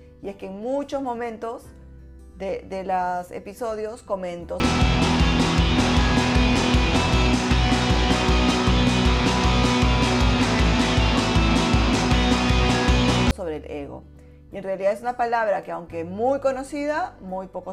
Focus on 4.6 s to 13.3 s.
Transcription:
Already playing: distorted electric guitar E2 B2 E3, overdriven electric guitar E4 E5
4.62 picked electric bass E1, snare
4.81 picked electric bass E1, kick, crash
5.01 picked electric bass E1, overdriven electric guitar C#4 C#5, snare
5.20 picked electric bass E1, kick, crash
5.40 snare
5.57 picked electric bass E1, overdriven electric guitar B3 B4, kick, crash
5.76 picked electric bass E1, distorted electric guitar E2 B2 E3, overdriven electric guitar A#3 A#4, snare
5.88 overdriven electric guitar F#4
5.96 picked electric bass E1, overdriven electric guitar G#3 G#4, kick, crash
6.14 picked electric bass E1, snare
6.34 picked electric bass E1, overdriven electric guitar B3 B4, kick, crash
6.56 snare
6.73 picked electric bass E1, overdriven electric guitar B3 B4, kick, crash
6.92 picked electric bass E1, overdriven electric guitar E4 E5, snare
7.12 picked electric bass B1, kick, crash
7.33 snare
7.51 picked electric bass B1, distorted electric guitar B2 F#3 B3, overdriven electric guitar F#4, kick, crash
7.55 overdriven electric guitar F#5
7.69 picked electric bass B1, snare
7.90 picked electric bass B1, kick, crash
8.09 picked electric bass B1, overdriven electric guitar D#4 D#5, snare
8.28 picked electric bass B1, kick, crash
8.48 snare
8.67 picked electric bass B1, overdriven electric guitar B3 B4, kick, crash
8.85 picked electric bass B1, snare
9.04 picked electric bass B1, distorted electric guitar B2 F#3 B3, overdriven electric guitar A#3 A#4, kick, crash
9.24 picked electric bass B1, overdriven electric guitar A#3, snare
9.29 overdriven electric guitar A#4
9.44 picked electric bass B1, overdriven electric guitar B3 B4, kick, crash
9.64 snare
9.82 picked electric bass B1, overdriven electric guitar A#3 A#4, kick, crash
10.00 picked electric bass B1, overdriven electric guitar A#3, snare
10.06 overdriven electric guitar A#4
10.20 picked electric bass G#1, kick, crash
10.39 picked electric bass A1, distorted electric guitar A2 E3 A3, snare
10.59 picked electric bass A1, overdriven electric guitar A3 A4, kick, crash
10.78 picked electric bass A1, overdriven electric guitar B3, snare
10.82 overdriven electric guitar B4
10.97 picked electric bass A1, overdriven electric guitar C#4 C#5, kick, crash
11.16 picked electric bass A1, overdriven electric guitar E4 E5, snare
11.35 picked electric bass A1, overdriven electric guitar E4 E5, kick, crash
11.55 overdriven electric guitar E4 E5, snare
11.73 picked electric bass A1, kick, crash
11.92 picked electric bass A1, snare
12.11 picked electric bass B1, distorted electric guitar B2 F#3 B3, overdriven electric guitar F#4 F#5, kick, crash
12.31 picked electric bass B1, overdriven electric guitar D#4 D#5, snare
12.49 picked electric bass B1, kick, crash
12.69 overdriven electric guitar C#4 C#5, snare
12.87 picked electric bass B1, overdriven electric guitar B3 B4, kick, crash
13.08 picked electric bass B1, overdriven electric guitar B3 B4, snare
13.27 picked electric bass D#2, kick, snare

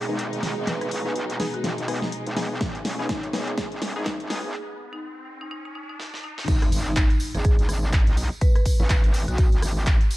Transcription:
Already playing: string section B2 G#3 D#4, ambient pad G#4 D#5 G#5, riser
0.09 wobble bass G#1, synth stab B3 D#4 G#4
0.19 closed hi-hat
0.33 closed hi-hat
0.43 wobble bass B1, snare, open hi-hat
0.57 wobble bass G#1
0.67 marimba B4, snare, closed hi-hat
0.81 marimba B4, cross-stick, closed hi-hat
0.91 wobble bass A1, open hi-hat
1.06 synth stab B3 D#4 G#4, marimba B4
1.16 wobble bass B1, closed hi-hat
1.30 closed hi-hat
1.40 synth stab B3 D#4 G#4, snare, open hi-hat
1.54 marimba F#4, closed hi-hat
1.64 wobble bass G#1, snare, closed hi-hat
1.78 wobble bass G#1, closed hi-hat
1.88 synth stab B3 D#4 G#4, cross-stick, open hi-hat
2.02 snare
2.12 closed hi-hat
2.26 wobble bass G#1, closed hi-hat
2.37 synth stab B3 D#4 G#4, snare, open hi-hat
2.51 wobble bass G#1
2.61 wobble bass G#1, string section C#4, kick, snare, closed hi-hat
2.75 closed hi-hat
2.85 wobble bass A1, snare, open hi-hat
2.99 synth stab B3 D#4 G#4, marimba D#4
3.09 wobble bass G#1, marimba D#4, kick, snare, closed hi-hat
3.23 closed hi-hat
3.33 wobble bass G#1, synth stab B3 D#4 G#4, snare, open hi-hat
3.48 marimba G#4, closed hi-hat
3.58 wobble bass G#1, kick, snare, closed hi-hat
3.72 wobble bass G#1, closed hi-hat
3.82 snare, open hi-hat
3.96 wobble bass G#1, synth stab B3 D#4 G#4, marimba D#4
4.06 marimba D#4, kick, snare, closed hi-hat
4.20 closed hi-hat
4.30 wobble bass B1, synth stab B3 D#4 G#4, snare, open hi-hat
4.44 wobble bass G#1, marimba G#4
4.93 marimba D#4
5.41 marimba D#4
5.51 marimba D#4
5.65 marimba D#4
5.75 marimba D#4
5.89 marimba D#4
6.00 marimba D#4, snare
6.14 marimba D#4, snare
6.24 marimba D#4
6.38 marimba D#4, snare
6.48 wobble bass G#1, kick, closed hi-hat, crash, tambourine, impact
6.62 cross-stick, closed hi-hat, tambourine
6.72 wobble bass G#1, open hi-hat, tambourine
6.86 marimba D#4, tambourine
6.96 marimba D#4, kick, clap, closed hi-hat, tambourine
7.10 closed hi-hat, tambourine
7.20 open hi-hat, tambourine
7.35 wobble bass G#1, marimba G#4, closed hi-hat, tambourine
7.44 marimba G#4, kick, closed hi-hat, tambourine
7.59 wobble bass B1, closed hi-hat, tambourine
7.69 wobble bass G#1, cross-stick, open hi-hat, tambourine
7.83 tambourine
7.93 kick, clap, closed hi-hat, tambourine
8.06 wobble bass B1, closed hi-hat, tambourine
8.17 open hi-hat, tambourine
8.32 tambourine
8.41 marimba B4, kick, closed hi-hat, tambourine
8.56 marimba B4, cross-stick, closed hi-hat, tambourine
8.66 kick, open hi-hat, tambourine
8.80 wobble bass A1, marimba B4, tambourine
8.90 kick, clap, closed hi-hat, tambourine
9.04 wobble bass G#1, closed hi-hat, tambourine
9.14 open hi-hat, tambourine
9.28 wobble bass B1, marimba F#4, closed hi-hat, tambourine
9.38 kick, closed hi-hat, tambourine
9.52 wobble bass B1, closed hi-hat, tambourine
9.62 wobble bass G#1, cross-stick, open hi-hat, tambourine
9.77 tambourine
9.87 kick, clap, closed hi-hat, tambourine
10.01 closed hi-hat, tambourine
10.11 open hi-hat, tambourine

